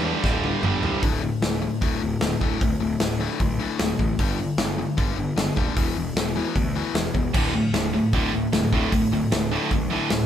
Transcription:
Already playing: E2
0.03 G2 D3 G3
0.23 D1 G2 D3 G3, kick, snare
0.44 high tom
0.62 G1 G2 D3 G3, mid tom
0.82 C2 G2 D3 G3, floor tom
1.02 D1 D2 A2 D3, kick, open hi-hat
1.23 D2 A2
1.42 D1 D2 A2, snare, open hi-hat
1.62 D2 A2
1.81 D1 D2 A2 D3, kick, open hi-hat
2.01 D1 D2 A2
2.21 D1 D2 A2, snare, open hi-hat
2.41 D1 D2 A2 D3, kick
2.61 D1 D2 A2, kick, open hi-hat
2.80 D1 D2 A2
3.00 D1 D2 A2, snare, open hi-hat
3.20 D2 A2 D3
3.40 B1 D2 A2, kick, open hi-hat
3.59 D2 A2 D3
3.79 D1 D2 A2, snare, open hi-hat
3.99 A1 D2 A2, kick
4.19 G1 G2 D3 G3, kick, open hi-hat
4.39 G2 D3
4.58 G1 G2 D3, snare, open hi-hat
4.78 G2 D3
4.97 G1 G2 D3 G3, kick, open hi-hat
5.17 G1 G2 D3
5.36 G1 G2 D3, snare, open hi-hat
5.56 D#1 G2 D3 G3, kick
5.77 E1 E2 B2 E3, kick, open hi-hat
5.96 E1 E2 B2
6.15 E1 E2 B2, snare, open hi-hat
6.36 E2 B2 E3
6.56 D2 E2 B2, kick, open hi-hat
6.75 E2 B2 E3
6.94 E1 E2 B2, snare, open hi-hat
7.14 E1 E2 B2, kick
7.34 D1 D2 A2 D3, kick, crash
7.54 D2 A2
7.73 D1 D2 A2, snare, open hi-hat
7.94 D2 A2
8.13 D1 D2 A2 D3, kick, open hi-hat
8.33 D1 D2 A2
8.53 D1 D2 A2, snare, open hi-hat
8.72 D1 D2 A2 D3, kick
8.92 D1 D2 A2, kick, open hi-hat
9.11 D1 D2 A2
9.31 D1 D2 A2, snare, open hi-hat
9.52 D2 A2 D3
9.71 B1 D2 A2, kick, open hi-hat
9.91 D2 A2 D3
10.10 D1 D2 A2, snare, open hi-hat

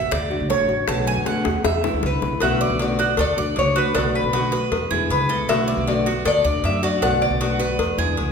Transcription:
Already playing: A1 A3 B3 F#4 E5
0.11 D2 D5, muted nylon-string guitar stroke, high bongo
0.30 A3 D4 F#4, high bongo
0.40 C#2
0.49 D3 A3 D4 F#4 C#5, high bongo, low bongo
0.60 A1
0.68 A3 D4 F#4, high bongo
0.87 B1 B2 D3 A3 B3 F#4 A5, high bongo
1.07 G#5, high bongo
1.17 F#2
1.26 B2 D3 A3 B3 F#4 F#5, high bongo
1.45 D#2 A3 B3 F#4, high bongo
1.64 E2 E5, muted nylon-string guitar stroke, high bongo
1.84 D3 G#3 B3 E4, low bongo
1.94 D2
2.03 C#2 D3 G#3 B3 E4 B4, low bongo
2.22 B1 G#3 B3 E4, low bongo
2.40 B1 B2 D3 A3 B3 F#4 E5, cowbell
2.61 D5
2.70 B1
2.79 B2 D3 A3 B3 F#4 D5, cowbell
2.99 A3 B3 F#4, cowbell
3.17 D2 A4 D5, muted nylon-string guitar stroke, cowbell
3.37 D2 A3 D4 F#4 D5
3.56 C#2 D3 A3 D4 F#4 C#5, cowbell
3.76 A3 D4 F#4 B4, cowbell
3.95 B1 B2 D3 A3 B3 D4 F#4 A4, cowbell
4.15 B4
4.24 B1
4.33 B2 D3 A3 B3 F#4, cowbell
4.52 A3 B3 F#4 B4, cowbell
4.71 E2, muted nylon-string guitar stroke, cowbell
4.91 E2 D3 G#3 B3 E4 G#4
5.10 C#2 D3 G#3 B3 B4, cowbell
5.29 G#3 B3 E4 A4, cowbell
5.48 B1 B2 D3 A3 B3 F#4 E5, cowbell
5.68 D5
5.77 B1
5.86 B2 D3 A3 B3 F#4 D5, cowbell
6.06 A3 B3 F#4, cowbell
6.25 D2 A4 D5, muted nylon-string guitar stroke, cowbell
6.44 D2 A3 D4 F#4 D5
6.63 F#2 D3 A3 D4 F#4 E5, cowbell
6.82 A3 D4 F#4 D5, cowbell
7.01 B1 B2 D3 A3 B3 D4 F#4 F#5, cowbell
7.22 D5
7.31 B1
7.40 B2 D3 A3 B3 F#4, cowbell
7.59 A3 B3 F#4 B4, cowbell
7.79 E2, muted nylon-string guitar stroke, cowbell
7.98 E2 D3 G#3 B3 E4 G#4
8.17 C#2 D3 G#3 B3 E4, cowbell

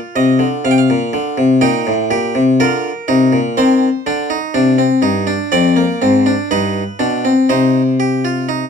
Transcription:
Already playing: F4
0.16 C3 D#5
0.39 D3
0.65 C3 F5
0.71 G5
0.78 F5
0.90 A#2
1.13 D3
1.38 C3
1.61 A#2 D#4 G5
1.87 A2
2.11 A#2 G4
2.35 C3
2.60 D3 F4 A#4
3.08 C3 D#4
3.33 A#2
3.57 D#3 C4 C5
4.06 D3 D4
4.30 D#4
4.54 C3 D4
4.78 C4
5.02 G2 D#4
5.27 D4
5.52 F2 C4 D5
5.76 A#3
6.02 G#2 C4
6.26 D4
6.51 G2 D#4 B4
6.99 B2 D4
7.25 C4
7.49 C3 D#4 C5
8.00 G4
8.25 F4
8.49 D#4

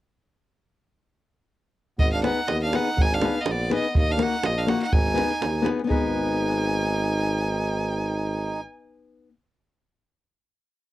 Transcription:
1.99 G#1 B3 D#5, davul low
2.13 D4 F5
2.23 B3 D#4 G#4 B4 F#5, davul high
2.48 D#2 B3 D#5, davul high
2.63 D4 F5
2.73 B3 D#4 G#4 B4 F#5, davul high
2.87 davul high
2.97 G#1 D#4, davul low
3.02 G#5
3.12 D4 F5
3.22 B3 D#4 G#4 B4, davul high
3.36 B3
3.41 D#5
3.46 A#1 B3, davul high
3.51 D5
3.70 B3 D#4 G#4 B4, davul high
3.74 B3 D#5
3.85 davul high
3.95 D#2 A#3 D#5, davul low
4.10 D4 F5
4.17 A#3 D#4 F#4 A#4, davul high
4.23 F#5
4.43 A#1 A#3 D#5, davul high
4.56 D4 F5
4.66 A#3 D#4 F#4 A#4 F#5, davul high
4.80 D#4 F#5, davul high
4.92 G#1 D#4 G#5, davul low
5.07 davul high
5.14 B3 D#4 G#4 B4, davul high
5.31 davul high
5.41 D#2, davul high
5.55 davul high
5.62 B3 D#4 G#4 B4
5.66 davul high
5.80 davul high
5.84 B3 D#4
5.89 G#1 D#4 G#4 B4 G#5, davul low

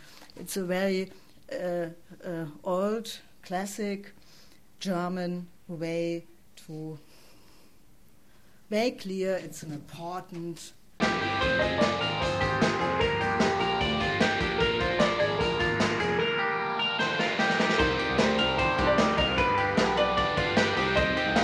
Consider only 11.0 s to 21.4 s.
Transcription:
Already playing: A#1 E5
11.01 G3 C4 E4 G4, snare, closed hi-hat
11.20 G1 C4 E4 G4, open hi-hat
11.39 F1 F3 C4 F4 G#4 C5, kick, closed hi-hat, tambourine
11.59 F4 G#4 D#5, kick, closed hi-hat, tambourine
11.63 C4
11.71 F1
11.78 F3 C4 D5, snare, closed hi-hat, tambourine
11.83 F4 G#4
12.01 G#1 C4 F4 G#4 A#4, closed hi-hat, tambourine
12.19 G1 F3 C4 F4 C5, kick, closed hi-hat
12.23 G#4
12.40 G#1 C4 F4 G4 G#4, kick, closed hi-hat, tambourine
12.59 F3 C4 F4 G#4, snare, closed hi-hat, tambourine
12.79 F1 F4 G#4 C5, closed hi-hat, tambourine
12.84 C4
12.99 G1 G2 D3 F3 A#3 D4 G4 A#4, kick, closed hi-hat, tambourine
13.20 G1 F3 A#3 D4 G4, closed hi-hat, tambourine
13.39 F1 F3 A#3 D4 G4, snare, closed hi-hat, tambourine
13.43 G4
13.60 A#1 A#3 D4 G4 A#4, closed hi-hat, tambourine
13.64 F3
13.80 D2 G2 D3 F3 A#3 D4 G4 D5, kick, closed hi-hat
14.00 G1 F3 A#3 D4 F4 G4, kick, closed hi-hat, tambourine
14.20 F3 A#3 D4 G4, snare, closed hi-hat, tambourine
14.40 A#1 F3 A#3 D4 G4 A#4, kick, closed hi-hat, tambourine
14.58 A#2 D3 F3 A#3 A#4, kick, closed hi-hat, tambourine
14.62 D4 A#4
14.78 D4 F4 A#4 C5, kick, closed hi-hat, tambourine
14.82 F3 A#3
14.90 A#1
14.99 F3 A#3 D4 A#4 D5, snare, closed hi-hat, tambourine
15.19 G#1 F3 A#3 D4 G#4 A#4 D5, closed hi-hat
15.38 A#1 A#2 D3 F3 A#3 D4 A#4, kick, closed hi-hat, tambourine
15.59 G#1 F3 A#3 D4 F4 A#4, kick, closed hi-hat, tambourine
15.79 F3 A#3 D4 A#4, snare, closed hi-hat, tambourine
15.99 F1 F3 A#3 D4 G#4 A#4, closed hi-hat, tambourine
16.18 G2 D3 G3 A#3 D4 A#4
16.39 G3 A#3 D4 G4 A#4
16.58 G3 A#3 D4 A#4
16.79 G3 A#3 D4 A#4
16.99 G2 D3 G3 A#3 D4 A#4 C5, snare
17.18 G3 A#3 D4 F4 A#4, snare
17.38 G3 A#3 D4 G4 A#4, snare
17.50 snare
17.58 G3 A#3 D4 G4 A#4, snare
17.69 snare
17.77 C2 C3 D#3 G3 C4 D4 D#4 G4 A#4 C5 D5, kick, crash, tambourine
17.98 G3 C4 D4 D#4 G4 C5 D5, ride, tambourine
18.09 C2
18.17 D2 G3 C4 D4 D#4 G4 C5 D5, snare, ride, tambourine
18.37 C2 G3 C4 D4 D#4 G4 A#4 C5 D5, ride, tambourine
18.57 C3 D#3 G3 C4 D4 D#4 G4 C5 D5, kick, ride, tambourine
18.77 C2 G3 C4 D4 D#4 G4 C5 D5, kick, ride, tambourine
18.87 D5
18.98 D2 G3 C4 D4 D#4 G4 C5 D#5, snare, ride, tambourine
19.17 C2 G3 C4 D4 D#4 G4 A#4 C5 D#5 F5, kick, open hi-hat, ride, tambourine
19.30 C5
19.37 G1 G2 D3 G3 B3 D4 G4 B4 D5, kick, hi-hat pedal, ride, tambourine
19.57 G3 B3 D4 G4 B4 F5, ride, tambourine
19.76 B1 G3 B3 D4 G4 B4 F5, snare, ride, tambourine
19.97 B1 G3 B3 D4 G4 B4 D5 F5, ride, tambourine
20.17 G2 D3 G3 B3 D4 G4 B4 D5, kick, ride
20.36 G1 G3 B3 D4 F4 G4 B4 D5, kick, ride, tambourine
20.56 G3 B3 D4 G4 B4 D5, snare, ride, tambourine
20.77 C2 G3 C4 D4 D#4 G4 C5 D5, open hi-hat, ride, tambourine
20.96 C3 D#3 G3 C4 D4 G4 C5 D#5, kick, hi-hat pedal, ride, tambourine
21.15 G3 C4 D4 D#4 G4 C5 D5, ride, tambourine
21.26 C2 G5
21.35 C2 G3 C4 D4 D#4 G4 C5 F5, snare, ride, tambourine

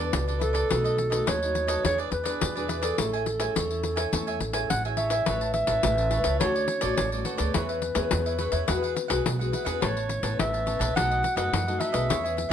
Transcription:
Already playing: E3 B3 A4 B4 D5
0.00 D4 A4
0.13 C#2 B2, pandeiro
0.27 B3 D4 A4 B4 D5, pandeiro
0.39 E4 A4 B4 D5, pandeiro
0.53 A4 B4 D5, pandeiro
0.68 B1 B2 F#3 A3 D#4 A4 B4 D#5, pandeiro
0.84 A4 B4 D#5, pandeiro
0.97 muted cavaquinho stroke, pandeiro
1.10 F#3 A3 D#4 A4 B4 D#5, pandeiro
1.26 D#2 F#2 D#4 A4 B4 C#5 D#5, pandeiro
1.43 F#3 A3 D#4, pandeiro
1.55 pandeiro
1.67 A4 B4 D#5, pandeiro
1.83 E2 E3 B3 D4 E4 G#4 B4 C#5 D5, pandeiro
1.98 G#4 B4 D5, pandeiro
2.11 E2 B4, muted cavaquinho stroke, pandeiro
2.24 B3 D4 G#4 B4 D5, pandeiro
2.41 E2 B2, pandeiro
2.55 B3 D4 G#4 B4 D5, pandeiro
2.68 E4 G#4 B4 D5, pandeiro
2.82 G#4 A4 B4 D5, pandeiro
2.98 A1 A3 C#4 E4 G#4 A4 E5, pandeiro
3.13 C#5 E5 G#5, pandeiro
3.26 muted cavaquinho stroke, pandeiro
3.39 C#4 E4 G#4 C#5 E5 G#5, pandeiro
3.55 E2 E3 A4 C#5 E5 G#5, pandeiro
3.70 C#4 E4, pandeiro
3.83 pandeiro
3.96 C#5 E5 G#5, pandeiro
4.12 E2 A3 C#4 E4 A4 C#5 E5 G#5, pandeiro
4.27 C#5 E5 G#5, pandeiro
4.40 A1, muted cavaquinho stroke, pandeiro
4.53 C#4 E4 G#4 C#5 E5 G#5, pandeiro
4.70 A1 E3 F#5, pandeiro
4.85 C#4 E4 G#4 C#5 E5 G#5, pandeiro
4.97 A4 C#5 E5 G#5, pandeiro
5.10 C#5 E5 G#5, pandeiro
5.26 A1 A3 C#4 E4 A4 B4 C#5 A5, pandeiro
5.41 B4 C#5 A5, pandeiro
5.54 E5, muted cavaquinho stroke, pandeiro
5.67 A1 C#4 E4 B4 C#5 A5, pandeiro
5.83 A1 E3, pandeiro
5.98 B4 C#5 A5, pandeiro
6.11 C#4 E4 A4 B4 C#5 A5, pandeiro
6.24 C#2 B4 C#5 A5, pandeiro
6.40 D2 D3 A3 C#4 F#4 A4 C#5 D5, pandeiro
6.55 A4 C#5 D5, pandeiro
6.68 muted cavaquinho stroke, pandeiro
6.81 A1 A3 C#4 F#4 A4 C#5 D5, pandeiro
6.97 A1 A2 C#5, pandeiro
7.12 A3 C#4 F#4 A4 C#5 D5, pandeiro
7.25 F#4 A4 B4 C#5 D5, pandeiro
7.37 D2 B3 C#4 G#4 A4 C#5 D5, pandeiro
7.54 E2 E3 E4 B4 C#5 E5, pandeiro
7.69 B4 C#5 E5, pandeiro
7.82 muted cavaquinho stroke, pandeiro
7.95 E2 B3 C#4 G#4 B4 C#5 E5, pandeiro
8.11 E2, pandeiro
8.26 B4 C#5 E5, pandeiro
8.39 B3 C#4 E4 G#4 B4 C#5 E5, pandeiro
8.52 E2 B4 C#5 E5, pandeiro
8.68 E2 E3 G#3 B3 E4 F#4 G#4 B4 F#5, pandeiro
8.83 G#4 B4 F#5, pandeiro
8.96 muted cavaquinho stroke, pandeiro
9.08 B1 G#3 B3 F#4 G#4 B4 F#5, pandeiro
9.25 B1 B2, pandeiro
9.39 G#3 B3 F#4 G#4 B4 F#5, pandeiro
9.52 E4 G#4 B4 F#5, pandeiro
9.65 E2 E3 B3 C#4 G#4 B4 F#5, pandeiro
9.81 A1 A2 A4 B4 C#5 A5, pandeiro
9.97 B4 C#5 A5, pandeiro
10.09 muted cavaquinho stroke, pandeiro
10.22 A1 E3 B3 C#4 B4 C#5 A5, pandeiro
10.39 A1 E3 E5, pandeiro
10.53 B4 C#5 A5, pandeiro
10.66 E3 B3 C#4 A4 B4 C#5 A5, pandeiro
10.79 A#1 B4 C#5 A5, pandeiro
10.95 B1 B2 F#3 A3 D#4 A4 B4 D#5 F#5, pandeiro
11.10 A4 B4 D#5, pandeiro
11.23 muted cavaquinho stroke, pandeiro
11.36 F#2 F#3 A3 D#4 A4 B4 D#5 F#5, pandeiro
11.53 F#2, pandeiro
11.67 F#3 A3 D#4 A4 B4 D#5, pandeiro
11.80 D#4 A4 B4 D#5 E5, pandeiro
11.92 B1 B3 C#4 G#4 A4 B4 D#5, pandeiro
12.09 E2 E3 E4 G#4 C#5 E5, pandeiro
12.23 G#4 C#5 E5, pandeiro
12.37 muted cavaquinho stroke, pandeiro
12.49 C#5 E5

